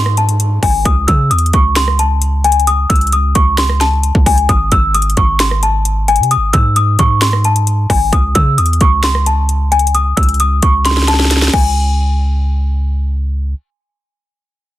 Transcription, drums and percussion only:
0.06 cross-stick medium
0.17 closed hi-hat medium
0.29 closed hi-hat medium
0.40 closed hi-hat medium
0.63 kick medium
0.63 open hi-hat medium
0.85 kick loud
0.85 closed hi-hat medium
1.08 kick loud
1.08 closed hi-hat medium
1.31 closed hi-hat medium
1.38 closed hi-hat medium
1.46 closed hi-hat medium
1.53 kick medium
1.53 closed hi-hat medium
1.75 finger snap medium
1.75 snare loud
1.75 closed hi-hat medium
1.88 cross-stick medium
1.99 closed hi-hat medium
2.22 closed hi-hat medium
2.44 closed hi-hat medium
2.52 closed hi-hat medium
2.60 closed hi-hat medium
2.67 closed hi-hat medium
2.90 kick loud
2.90 closed hi-hat medium
2.96 closed hi-hat medium
3.01 closed hi-hat medium
3.07 closed hi-hat soft
3.12 closed hi-hat medium
3.35 kick loud
3.35 closed hi-hat medium
3.57 finger snap loud
3.57 cross-stick medium
3.57 snare loud
3.57 closed hi-hat medium
3.69 cross-stick medium
3.81 snare medium
3.81 closed hi-hat medium
4.03 closed hi-hat medium
4.15 kick loud
4.26 kick loud
4.26 closed hi-hat soft
4.26 open hi-hat medium
4.38 closed hi-hat medium
4.49 kick loud
4.49 closed hi-hat medium
4.72 kick medium
4.72 closed hi-hat medium
4.94 closed hi-hat medium
5.02 closed hi-hat medium
5.10 closed hi-hat medium
5.17 kick loud
5.17 closed hi-hat medium
5.39 finger snap loud
5.39 snare loud
5.39 closed hi-hat medium
5.51 cross-stick medium
5.63 closed hi-hat medium
5.85 closed hi-hat medium
6.08 closed hi-hat medium
6.16 closed hi-hat medium
6.23 closed hi-hat medium
6.31 closed hi-hat medium
6.53 kick loud
6.53 closed hi-hat medium
6.76 closed hi-hat medium
6.99 kick loud
6.99 closed hi-hat medium
7.21 finger snap loud
7.21 snare loud
7.21 closed hi-hat medium
7.33 cross-stick medium
7.44 closed hi-hat medium
7.56 closed hi-hat medium
7.67 closed hi-hat medium
7.90 kick medium
7.90 open hi-hat medium
8.13 kick loud
8.13 closed hi-hat medium
8.35 kick loud
8.35 closed hi-hat medium
8.58 closed hi-hat medium
8.66 closed hi-hat medium
8.73 closed hi-hat medium
8.81 kick loud
8.81 closed hi-hat medium
9.03 finger snap loud
9.03 snare loud
9.03 closed hi-hat medium
9.15 cross-stick medium
9.26 closed hi-hat medium
9.49 closed hi-hat medium
9.72 closed hi-hat medium
9.79 closed hi-hat medium
9.87 closed hi-hat medium
9.95 closed hi-hat medium
10.17 kick loud
10.17 closed hi-hat medium
10.23 closed hi-hat medium
10.29 closed hi-hat medium
10.34 closed hi-hat soft
10.40 closed hi-hat medium
10.62 kick loud
10.62 closed hi-hat medium
10.85 snare medium
10.85 closed hi-hat medium
10.91 snare medium
10.97 snare medium
11.02 snare medium
11.08 snare medium
11.08 closed hi-hat medium
11.14 snare medium
11.20 snare medium
11.25 snare medium
11.31 snare medium
11.31 closed hi-hat medium
11.37 snare medium
11.42 snare medium
11.48 snare medium
11.54 kick loud
11.54 crash medium

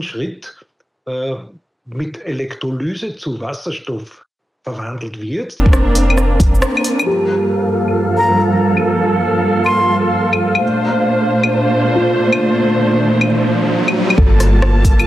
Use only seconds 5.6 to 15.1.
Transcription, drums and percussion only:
5.66 kick loud
5.73 cross-stick loud
5.73 shaker medium
5.95 open hi-hat medium
6.10 claves medium
6.18 cross-stick medium
6.18 shaker medium
6.40 kick loud
6.40 open hi-hat medium
6.40 shaker soft
6.55 shaker medium
6.62 cross-stick loud
6.62 shaker medium
6.77 claves medium
6.84 open hi-hat medium
6.99 claves medium
6.99 shaker soft
7.88 claves medium
8.77 claves medium
9.66 claves medium
10.33 claves medium
10.55 claves medium
11.44 claves medium
12.32 claves medium
13.21 claves medium
13.88 claves medium
14.10 claves medium
14.18 kick loud
14.40 cross-stick medium
14.40 open hi-hat medium
14.40 shaker medium
14.62 cross-stick loud
14.84 kick medium
14.84 open hi-hat medium
14.84 shaker medium
15.00 claves medium
15.00 shaker soft

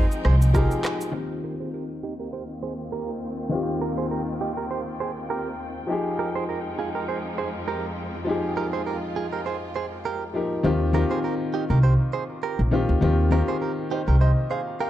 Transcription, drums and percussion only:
0.11 shaker medium
0.25 cross-stick medium
0.42 shaker medium
0.55 kick medium
0.55 cross-stick medium
0.55 shaker medium
0.71 shaker soft
0.84 cross-stick medium
0.84 clap medium
0.84 shaker soft
1.01 shaker medium

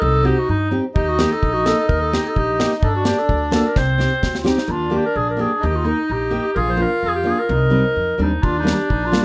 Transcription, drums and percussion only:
0.96 kick loud
1.19 snare medium
1.43 kick medium
1.66 snare medium
1.89 kick medium
2.13 snare medium
2.36 kick medium
2.60 snare medium
2.71 snare soft
2.83 kick loud
3.05 snare medium
3.29 kick medium
3.52 snare medium
3.76 kick medium
3.76 snare soft
4.00 snare soft
4.23 kick medium
4.23 snare medium
4.35 snare medium
4.46 snare medium
4.58 snare medium
8.43 kick medium
8.67 snare medium
8.90 kick medium
9.13 snare medium

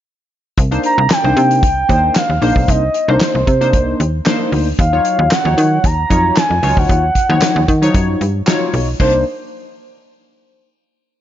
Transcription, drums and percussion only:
0.58 kick loud
0.58 closed hi-hat medium
0.72 closed hi-hat medium
0.83 closed hi-hat medium
1.10 snare loud
1.10 clap loud
1.10 closed hi-hat loud
1.37 closed hi-hat medium
1.51 closed hi-hat medium
1.63 kick loud
1.63 closed hi-hat loud
1.89 kick medium
1.89 closed hi-hat medium
2.15 snare loud
2.15 clap medium
2.15 closed hi-hat loud
2.42 open hi-hat medium
2.56 kick loud
2.68 kick loud
2.68 closed hi-hat medium
2.94 closed hi-hat medium
3.21 snare loud
3.21 clap loud
3.21 closed hi-hat medium
3.47 kick medium
3.47 closed hi-hat medium
3.61 closed hi-hat medium
3.73 kick loud
3.73 closed hi-hat medium
4.00 closed hi-hat medium
4.26 snare loud
4.26 clap medium
4.26 closed hi-hat medium
4.52 open hi-hat medium
4.79 kick loud
4.79 closed hi-hat medium
5.05 closed hi-hat medium
5.31 snare loud
5.31 clap medium
5.31 closed hi-hat loud
5.58 closed hi-hat medium
5.84 kick loud
5.84 closed hi-hat medium
6.10 kick medium
6.10 closed hi-hat medium
6.37 snare loud
6.37 clap loud
6.37 closed hi-hat loud
6.63 open hi-hat medium
6.77 kick loud
6.89 kick loud
6.89 closed hi-hat medium
7.15 kick medium
7.15 closed hi-hat medium
7.42 snare loud
7.42 clap loud
7.42 closed hi-hat loud
7.68 kick medium
7.68 closed hi-hat medium
7.82 closed hi-hat medium
7.94 kick loud
7.94 closed hi-hat medium
8.21 closed hi-hat medium
8.47 snare loud
8.47 clap loud
8.47 closed hi-hat loud
8.73 open hi-hat medium
9.00 kick loud
9.00 crash medium

